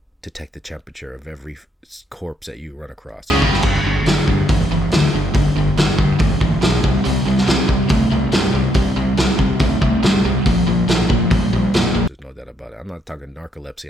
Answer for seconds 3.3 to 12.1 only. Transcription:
Already playing: fingered electric bass C#2, overdriven electric guitar C#3
3.42 fingered electric bass G1, overdriven electric guitar G2, kick
3.53 snare
3.63 fingered electric bass G1, overdriven electric guitar G2 D3, kick, crash
3.84 fingered electric bass G1, overdriven electric guitar G2 D3
4.05 fingered electric bass G1, overdriven electric guitar G2 D3, snare, open hi-hat
4.27 overdriven electric guitar G2 D3, fingered electric bass G2, kick
4.49 fingered electric bass G1, overdriven electric guitar G2 E3, kick, open hi-hat
4.70 fingered electric bass G1, overdriven electric guitar G2 E3
4.91 fingered electric bass D2, overdriven electric guitar G2 D3, snare, open hi-hat
5.13 fingered electric bass G1, overdriven electric guitar G2 D3
5.35 fingered electric bass G1, overdriven electric guitar G2 D3, kick, open hi-hat
5.55 fingered electric bass G1, overdriven electric guitar G2 D3
5.76 fingered electric bass G1, overdriven electric guitar G2 D3, snare, open hi-hat
5.98 fingered electric bass G2, overdriven electric guitar G2 D3, kick
6.19 fingered electric bass G1, overdriven electric guitar G2 E3, kick, open hi-hat
6.41 fingered electric bass G1, overdriven electric guitar G2 E3, kick
6.62 fingered electric bass B1, overdriven electric guitar G2 D3, snare, open hi-hat
6.84 fingered electric bass C2, overdriven electric guitar C3 G3, kick
7.05 fingered electric bass C2, overdriven electric guitar C3 G3, open hi-hat
7.26 fingered electric bass C2, overdriven electric guitar C3 G3
7.38 snare
7.47 fingered electric bass C2, overdriven electric guitar C3 G3, snare, open hi-hat
7.68 overdriven electric guitar C3 G3, fingered electric bass C3, kick
7.89 fingered electric bass C2, overdriven electric guitar C3 A3, kick, open hi-hat
8.11 fingered electric bass C2, overdriven electric guitar C3 A3
8.32 fingered electric bass G2, overdriven electric guitar C3 G3, snare, open hi-hat
8.53 fingered electric bass C2, overdriven electric guitar C3 G3
8.74 fingered electric bass C2, overdriven electric guitar C3 G3, kick, open hi-hat
8.96 fingered electric bass C2, overdriven electric guitar C3 G3
9.17 fingered electric bass C2, overdriven electric guitar C3 G3, snare, open hi-hat
9.39 overdriven electric guitar C3 G3, fingered electric bass C3, kick
9.59 fingered electric bass C2, overdriven electric guitar C3 A3, kick, open hi-hat
9.81 fingered electric bass C2, overdriven electric guitar C3 A3, kick
10.03 fingered electric bass G2, overdriven electric guitar C3 G3, snare, open hi-hat
10.25 fingered electric bass C2, overdriven electric guitar C3 G3
10.46 fingered electric bass A#1, overdriven electric guitar A#2 F3, kick, open hi-hat
10.67 fingered electric bass A#1, overdriven electric guitar A#2 F3
10.88 fingered electric bass A#1, overdriven electric guitar A#2 F3, snare, open hi-hat
11.09 overdriven electric guitar A#2 F3, fingered electric bass A#2, kick
11.31 fingered electric bass A#1, overdriven electric guitar A#2 G3, kick, open hi-hat
11.53 fingered electric bass A#1, overdriven electric guitar A#2 G3
11.74 fingered electric bass F2, overdriven electric guitar A#2 F3, snare, open hi-hat
11.94 fingered electric bass A#1, overdriven electric guitar A#2 F3

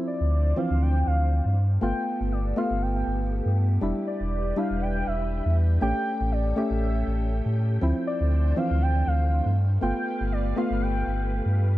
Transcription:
Already playing: synth stab F3 C4 E4, string machine D4 C5 D5
0.07 soft synth lead D5
0.21 sub bass D2
0.56 synth stab E3 F3 C4, soft synth lead F5
0.71 sub bass D2
0.82 soft synth lead G5
1.07 sub bass D2, soft synth lead F5
1.46 sub bass G2
1.57 string machine B3 G4 A4
1.81 sub bass G1, synth stab A3 B3 F4, soft synth lead G5
2.21 sub bass G1
2.32 soft synth lead D5
2.56 synth stab A3 B3 F4, soft synth lead F5
2.71 sub bass G1
2.82 soft synth lead G5
3.07 sub bass G1
3.46 sub bass G2
3.81 sub bass E1, synth stab G3 D4 E4, string machine D4 B4 G5
4.07 soft synth lead D5
4.21 sub bass E1
4.56 synth stab G3 D4 E4, soft synth lead F5
4.71 sub bass E1
4.82 soft synth lead G5
5.07 sub bass E1, soft synth lead E5
5.46 sub bass E2
5.81 sub bass A1, synth stab A3 C#4 G4, string machine C#4 A4, soft synth lead G5
6.21 sub bass A1
6.32 soft synth lead D5
6.56 synth stab A3 C#4 G4, soft synth lead E5
6.71 sub bass A1
7.07 sub bass A1
7.46 sub bass A2
7.81 sub bass D2, synth stab F3 C4 E4, string machine A3 D4 C5
8.07 soft synth lead D5
8.21 sub bass D2
8.56 synth stab E3 F3 C4, soft synth lead F5
8.71 sub bass D2
8.82 soft synth lead G5
9.07 sub bass D2, soft synth lead F5
9.46 sub bass G2
9.57 string machine A3 G4 B4 F5
9.81 sub bass G1, synth stab A3 B3 F4, soft synth lead G5
10.21 sub bass G1
10.32 soft synth lead D5
10.56 synth stab A3 B3 F4, soft synth lead F5
10.71 sub bass G1
10.82 soft synth lead G5
11.07 sub bass G1
11.46 sub bass G2

